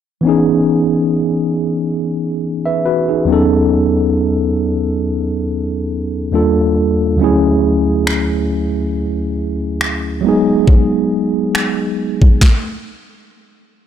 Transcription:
0.21 E3 B3 C#4
0.27 D#4 G#4
2.66 B4 E5
2.85 F#4 B4
3.09 D#4 G#4
3.25 D#2 F#3 B3
3.29 C#4 D#4 A4
6.32 D#2 G3 A#3 D4 F4 A4
7.16 D2 F#3 A3
7.21 C#4 E4 G#4
8.07 finger snap
9.81 finger snap
10.21 F#3 G#3 B3
10.26 D#4 G#4
10.68 kick
11.55 finger snap
12.22 kick
12.41 kick, snare

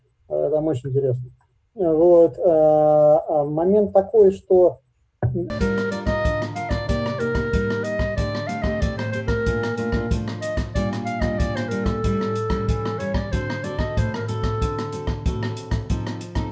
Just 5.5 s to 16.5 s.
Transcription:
5.60 G3 D4 F4 A#4, kick, closed hi-hat
5.78 cross-stick, closed hi-hat
5.91 D4 F4 A#4 D5, closed hi-hat
6.06 F4 A#4 D#5, kick, cross-stick, closed hi-hat
6.25 D3, kick, closed hi-hat
6.42 cross-stick, closed hi-hat
6.55 D4 F4 A#4 F5, closed hi-hat
6.70 D5, kick, cross-stick, closed hi-hat
6.88 C3 A#3 D#4 G4 D5, kick, closed hi-hat
7.06 cross-stick
7.19 A#3 D#4 G4 A#4, closed hi-hat
7.34 A#3 D#4 G4, kick, cross-stick, closed hi-hat
7.53 G3 A#3 D#4 G4, kick, closed hi-hat
7.70 cross-stick
7.84 D#5, closed hi-hat
7.99 kick, cross-stick
8.16 D3 A3 C4 G4 D5, kick, closed hi-hat
8.35 cross-stick
8.47 A3 C4 G4 F5, closed hi-hat
8.62 A3 C4 G4 D#5, kick, cross-stick
8.81 A2 D5, kick, closed hi-hat
8.98 C5, cross-stick
9.12 A3 C4 G4 C5, closed hi-hat
9.27 A#4, kick, cross-stick, closed hi-hat
9.46 A#2 A3 D4 F4, kick, closed hi-hat
9.63 cross-stick, closed hi-hat
9.77 A3 D4 F4 A#4, closed hi-hat
9.92 A3 D4 F4, kick, cross-stick
10.10 F3 A3 D4 F4, kick, closed hi-hat
10.28 cross-stick
10.41 D#5, closed hi-hat
10.57 kick, cross-stick, closed hi-hat
10.75 A#2 G3 D4 F4 D5, kick, closed hi-hat
10.93 cross-stick, closed hi-hat
11.05 F5, closed hi-hat
11.20 G3 D4 F4 D#5, kick, cross-stick, closed hi-hat
11.38 A#2 D5, kick, closed hi-hat
11.56 C5, cross-stick, closed hi-hat
11.69 G3 D4 F4 A#4, closed hi-hat
11.84 A4, kick, cross-stick, closed hi-hat
12.04 A2 G3 C#4 E4, kick, closed hi-hat
12.21 cross-stick
12.35 closed hi-hat
12.50 G3 C#4 E4, kick, cross-stick, closed hi-hat
12.68 E3 A4, kick, closed hi-hat
12.85 cross-stick
12.99 G3 C#4 E4 C#5, closed hi-hat
13.14 D5, kick, cross-stick
13.32 D3 C4 F#4 A4 C5, kick, closed hi-hat
13.50 cross-stick
13.63 C4 F#4 A4 D5, closed hi-hat
13.79 C4 F#4 A4 D#5, kick, cross-stick
13.97 A2 C5, kick, closed hi-hat
14.14 A#4, cross-stick
14.28 C4 F#4 A4, closed hi-hat
14.43 kick, cross-stick, closed hi-hat
14.62 D3, kick, closed hi-hat
14.79 cross-stick, closed hi-hat
14.92 C4 F#4 A4, closed hi-hat
15.07 kick, cross-stick
15.26 A2 C4 F#4 A4, kick, closed hi-hat
15.43 cross-stick
15.57 closed hi-hat
15.71 kick, cross-stick, closed hi-hat
15.90 F3 C4 D#4 A4, kick, closed hi-hat
16.07 cross-stick, closed hi-hat
16.21 closed hi-hat
16.35 C4 D#4 A4, kick, cross-stick, closed hi-hat

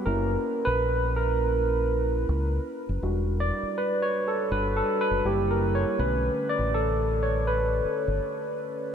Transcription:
0.06 F#1 A#3 C#4 E4 A#4
0.65 A#1 B4
1.16 A#4
2.29 C#2
2.89 F#1
3.03 E1 G3 D4 F#4
3.40 D5
3.63 muted fingered electric bass stroke
3.78 B4
4.02 C#5
4.28 A4
4.51 G1 G3 D4 F#4 B4
4.77 A4
5.01 B4
5.11 F#1
5.25 F#1 G3 A#3 E4 G4
5.51 A#4
5.75 C#5
5.98 B1 D3 A3 C#4 B4
6.49 D5
6.59 A1
6.74 A4
7.23 C#5
7.47 B4
7.85 muted fingered electric bass stroke
8.08 G1

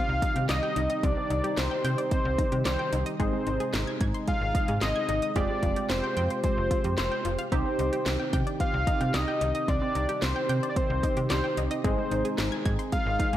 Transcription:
Already playing: C3 D#3 G3 C4 D#4 G4 F5
0.09 C2
0.22 D#4, kick, closed hi-hat
0.36 C3 G4, closed hi-hat
0.49 C2 D5 D#5, snare, closed hi-hat
0.63 G5
0.76 C2 D#4, closed hi-hat
0.90 D#5, closed hi-hat
1.03 C2 C4 D5, kick, closed hi-hat
1.17 C4
1.30 C2 D#4, closed hi-hat
1.44 G4, closed hi-hat
1.57 C2 C5, snare, closed hi-hat
1.71 G5
1.84 C3 G5, closed hi-hat
1.98 D5, closed hi-hat
2.11 C4 C5, kick, closed hi-hat
2.25 C2
2.38 D#4, kick, closed hi-hat
2.52 C3 G4, closed hi-hat
2.65 C2 C5 D5, snare, closed hi-hat
2.79 G5
2.93 C2 D#4, closed hi-hat
3.06 D#5, closed hi-hat
3.20 G#1 G#3 C4 D#4 G#4 C5, kick, closed hi-hat
3.33 G#3
3.47 G#1 D#4, closed hi-hat
3.60 G#4, closed hi-hat
3.74 G#1, snare, closed hi-hat
3.87 G#6
4.01 G#2 G#6, kick, closed hi-hat
4.14 C6, closed hi-hat
4.28 G#3 F5, kick, closed hi-hat
4.41 G#1
4.55 D#4, kick, closed hi-hat
4.68 G#2 G#4, closed hi-hat
4.81 G#1 D#5 C6, snare, closed hi-hat
4.96 G#6
5.09 G#1 D#4, closed hi-hat
5.22 D#6, closed hi-hat
5.36 F1 G#3 C4 F4 G4 D5, kick, closed hi-hat
5.50 G#3
5.63 F1 F4, kick, closed hi-hat
5.76 G4, closed hi-hat
5.90 F1 C5, snare, closed hi-hat
6.04 G5
6.17 F2 G5, closed hi-hat
6.30 C5, closed hi-hat
6.44 G#3 C5, kick, closed hi-hat
6.57 F1
6.71 F4, kick, closed hi-hat
6.84 F2 G4, closed hi-hat
6.98 F1 C5, snare, closed hi-hat
7.12 G5
7.25 F1 F4, closed hi-hat
7.39 F5, closed hi-hat
7.52 C2 C3 D#3 C4 D#4 G4 C5, kick, closed hi-hat
7.66 C4
7.79 C2 D#4, closed hi-hat
7.93 G4, closed hi-hat
8.06 C2, snare, closed hi-hat
8.20 G5
8.33 C3 G5, kick, closed hi-hat
8.47 D5, closed hi-hat
8.60 C4 F5, kick, closed hi-hat
8.74 C2
8.87 D#4, kick, closed hi-hat
9.01 C3 G4, closed hi-hat
9.14 C2 D5 D#5, snare, closed hi-hat
9.28 G5
9.41 C2 D#4, closed hi-hat
9.55 D#5, closed hi-hat
9.68 C2 C4 D5, kick, closed hi-hat
9.82 C4
9.95 C2 D#4, closed hi-hat
10.09 G4, closed hi-hat
10.22 C2 C5, snare, closed hi-hat
10.36 G5
10.49 C3 G5, closed hi-hat
10.63 D5, closed hi-hat
10.69 D5
10.76 C4 C5, kick, closed hi-hat
10.90 C2
11.03 D#4, kick, closed hi-hat
11.17 C3 G4, closed hi-hat
11.30 C2 C5 D5, snare, closed hi-hat
11.44 G5
11.57 C2 D#4, closed hi-hat
11.71 D#5, closed hi-hat
11.84 G#1 G#3 C4 D#4 G#4 C5, kick, closed hi-hat
11.98 G#3
12.11 G#1 D#4, closed hi-hat
12.25 G#4, closed hi-hat
12.38 G#1, snare, closed hi-hat
12.52 G#6
12.66 G#2 G#6, kick, closed hi-hat
12.79 C6, closed hi-hat
12.92 G#3 F5, kick, closed hi-hat
13.06 G#1
13.19 D#4, kick, closed hi-hat
13.33 G#2 G#4, closed hi-hat

